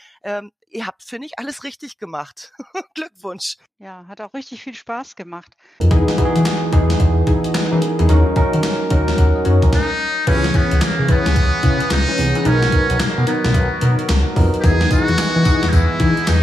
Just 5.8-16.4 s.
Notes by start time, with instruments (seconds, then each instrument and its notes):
Already playing: tine electric piano F#3 B3 D4 D#4 G#4 A#4
5.81 analog synth bass F2, closed hi-hat
5.90 analog synth bass E2, tine electric piano E3 B3 D#4 G#4, analog polysynth D#4 E4 G#4, kick, closed hi-hat
6.08 snare
6.18 tine electric piano E3 B3 D#4 F#4, analog synth bass E3, analog polysynth D#4 E4 G#4, kick, closed hi-hat
6.25 tine electric piano G#4
6.36 analog synth bass E3, closed hi-hat
6.45 snare, clap, closed hi-hat
6.72 analog synth bass E2, tine electric piano E3 B3 D#4 G#4, analog polysynth D#4 E4 G#4, kick, closed hi-hat
6.90 snare, closed hi-hat
7.00 analog synth bass E2, kick, closed hi-hat
7.27 analog polysynth D#4 E4 G#4, kick, closed hi-hat
7.44 tine electric piano F#4 D#5, closed hi-hat
7.55 tine electric piano D#4 B4, snare, clap, closed hi-hat
7.71 analog synth bass E3, tine electric piano C#4 A#4, analog polysynth D#4 E4 G#4
7.82 tine electric piano B3 G#4, closed hi-hat
7.99 analog synth bass E2, tine electric piano G#3 E4, analog polysynth D#4 E4 G#4, closed hi-hat
8.09 analog synth bass D#2, tine electric piano F#3 C#4 D#4 A#4, analog polysynth C#4 D#4 F#4, closed hi-hat
8.36 analog synth bass D#3, tine electric piano F#3 C#4 D#4 A#4, analog polysynth C#4 D#4 F#4, kick, closed hi-hat
8.53 analog synth bass D#3, closed hi-hat
8.63 snare, clap, closed hi-hat
8.90 analog synth bass D#2, tine electric piano F#3 C#4 D#4 A#4, analog polysynth C#4 D#4 F#4, kick, closed hi-hat
9.08 snare, closed hi-hat
9.18 analog synth bass D#2, tine electric piano A#4 F#5, kick, closed hi-hat
9.36 tine electric piano F#4 D#5
9.45 analog synth bass F#2, analog polysynth C#4 D#4 F#4, tine electric piano C#5, closed hi-hat
9.62 analog synth bass D#2, tine electric piano C#4 A#4, kick, closed hi-hat
9.73 muted trumpet D#4, kick, snare
10.27 analog synth bass C#2, analog synth pad C#3 E3 G#3 B3 C#4, tine electric piano E3 B3 C#4 G4, analog polysynth C#4 E4 B4, muted trumpet C#4, kick, closed hi-hat, crash
10.35 tine electric piano G#4
10.44 snare
10.54 muted trumpet B3, analog polysynth C#4 E4 B4, kick, closed hi-hat
10.71 analog synth bass C#2, closed hi-hat
10.81 analog synth bass C#3, muted trumpet A#3, snare, clap, closed hi-hat
10.99 analog synth bass C#3
11.09 muted trumpet B3, analog polysynth C#4 E4 B4, kick, closed hi-hat
11.26 analog synth bass C#2, snare, closed hi-hat
11.36 analog synth bass C#2, kick, closed hi-hat
11.63 analog synth bass C#3, analog polysynth C#4 E4 B4, kick, closed hi-hat
11.80 closed hi-hat
11.90 analog synth bass C#2, muted trumpet D#4, snare, clap, closed hi-hat
12.08 analog polysynth C#4 E4 B4
12.18 analog synth bass C2, tine electric piano E3 B3 C#4 G#4, open hi-hat
12.35 analog polysynth C#4 E4 B4, closed hi-hat
12.45 analog synth bass B1, analog synth pad D#3 F#3 F#4 A#4, tine electric piano F#3 B3 D#4 A#4, analog polysynth B3 D#4 A#4, muted trumpet C#4, closed hi-hat
12.62 snare
12.72 analog polysynth B3 D#4 A#4, kick, closed hi-hat
12.90 analog synth bass B1, closed hi-hat
13.00 analog synth bass B2, muted trumpet A#3, snare, clap, closed hi-hat
13.18 analog synth bass B2
13.27 analog polysynth B3 D#4 A#4, muted trumpet B3, closed hi-hat
13.44 analog synth bass B1, snare, closed hi-hat
13.54 analog synth bass B1, kick, closed hi-hat
13.81 analog synth bass B2, analog polysynth B3 D#4 A#4, closed hi-hat
13.99 closed hi-hat
14.09 analog synth bass C#2, snare, clap, closed hi-hat
14.36 analog synth bass F2, tine electric piano F#3 B3 D#4 A#4, kick, open hi-hat
14.54 closed hi-hat
14.60 tine electric piano E3 B3 D#4, analog polysynth D#4 E4 G#4, muted trumpet G4, kick, closed hi-hat, tambourine
14.64 analog synth bass E2, analog synth pad E3 G#3 B3 G#4 D#5, tine electric piano G#4, muted trumpet G#4
14.81 snare
14.91 analog polysynth D#4 E4 G#4, muted trumpet F#4, kick, closed hi-hat, tambourine
15.08 analog synth bass E2, closed hi-hat
15.18 analog synth bass E3, snare, clap, closed hi-hat, tambourine
15.36 analog synth bass E3
15.45 analog polysynth D#4 E4 G#4, kick, closed hi-hat, tambourine
15.63 analog synth bass E2, snare, closed hi-hat
15.69 analog synth bass E2, muted trumpet D#4, kick, closed hi-hat, tambourine
15.74 muted trumpet E4
16.00 analog synth bass E3, analog polysynth D#4 E4 G#4, kick, closed hi-hat
16.17 closed hi-hat
16.27 analog synth bass E2, muted trumpet D#4, snare, clap, closed hi-hat, tambourine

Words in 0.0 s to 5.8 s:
Ähm, ihr habt, finde ich, alles richtig gemacht. Glückwunsch. Ja, hat auch richtig viel Spaß gemacht.